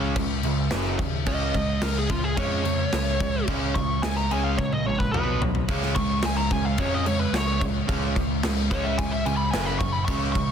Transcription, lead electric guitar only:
1.28 1.81 D#5 loud
1.83 1.96 A#4 medium
1.98 2.10 G#4 medium
2.10 2.24 F4 medium
2.24 2.37 G#4 medium
2.37 3.45 C#5 loud
3.75 4.02 C#6 loud
4.02 4.16 G#5 loud
4.16 4.30 A#5 medium
4.31 4.44 G#5 medium
4.44 4.58 F5 medium
4.57 4.73 C#5 loud
4.73 4.86 D#5 medium
4.86 5.00 C#5 medium
4.99 5.11 B4 medium
5.12 5.40 B4 loud
5.95 6.23 C#6 loud
6.26 6.38 G#5 medium
6.37 6.51 A#5 medium
6.52 6.65 G#5 medium
6.66 6.79 F5 loud
6.80 6.94 C#5 medium
6.94 7.07 D#5 medium
7.07 7.20 C#5 medium
7.20 7.36 B4 medium
7.36 7.62 C#5 loud
8.72 8.85 C#5 loud
8.84 8.98 E5 loud
8.98 9.12 G#5 medium
9.11 9.25 E5 loud
9.25 9.37 G#5 medium
9.37 9.51 B5 loud
9.51 9.66 G#5 loud
9.66 9.78 B5 loud
9.79 9.92 C#6 loud
9.92 10.05 B5 medium
10.05 10.20 C#6 medium
10.32 10.52 C#6 medium

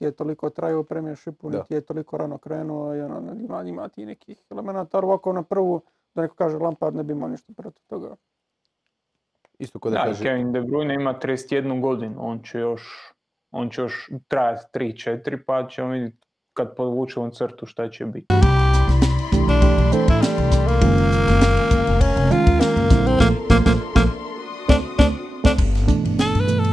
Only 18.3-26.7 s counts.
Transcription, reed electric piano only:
18.30 18.43 E3 medium
18.30 18.43 A3 medium
18.30 18.43 D4 medium
18.30 18.43 G4 medium
19.32 19.60 E3 medium
19.32 19.61 A3 medium
19.32 19.61 D4 medium
19.32 19.61 G4 medium
19.62 19.90 E3 medium
19.62 19.90 A3 medium
19.62 19.91 D4 medium
19.62 19.90 G4 medium
19.93 20.77 E3 medium
19.93 20.77 A3 medium
19.93 20.77 D4 medium
19.93 20.77 A4 medium
20.81 21.94 D#3 medium
20.81 21.94 G#3 medium
20.81 21.94 C#4 medium
20.81 21.95 F4 medium
22.30 22.87 D#3 medium
22.30 22.87 G#3 medium
22.30 22.87 C#4 medium
22.30 22.87 F4 medium
22.90 23.20 D3 medium
22.90 23.20 G3 medium
22.90 23.20 C4 medium
22.90 23.20 E4 medium
23.20 23.30 F3 medium
23.20 23.30 A3 medium
23.20 23.30 A#3 medium
23.50 23.60 F3 medium
23.50 23.60 A3 medium
23.50 23.60 A#3 medium
23.66 23.74 F3 medium
23.66 23.75 A3 medium
23.66 23.74 A#3 medium
23.95 24.04 F3 medium
23.95 24.04 A3 loud
23.95 24.04 A#3 medium
24.69 24.79 A3 medium
24.69 24.79 C4 medium
24.69 24.79 D4 medium
24.99 25.09 A3 medium
24.99 25.09 C4 medium
24.99 25.09 D4 medium
25.44 25.53 A3 medium
25.44 25.53 C4 medium
25.44 25.53 D4 medium
25.87 26.44 B2 medium
25.87 26.44 E3 medium
25.87 26.45 A3 medium
25.87 26.45 D4 loud
26.47 26.73 B2 medium
26.47 26.73 E3 medium
26.47 26.73 A3 medium
26.47 26.73 B3 medium

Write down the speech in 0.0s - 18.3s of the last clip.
je toliko trajao u premiershipu, niti je toliko rano krenuo i ono, ima, ima ti nekih elemenata, ali ovako na prvu, da neko kaže Lampard ne bi imao ništa protiv toga. Isto ko da, Da, kaže, Kevin De Bruyne ima 31 godinu, on će još, on će još trajati 3-4 pa ćemo vidjeti kad podvučemo crtu šta će biti.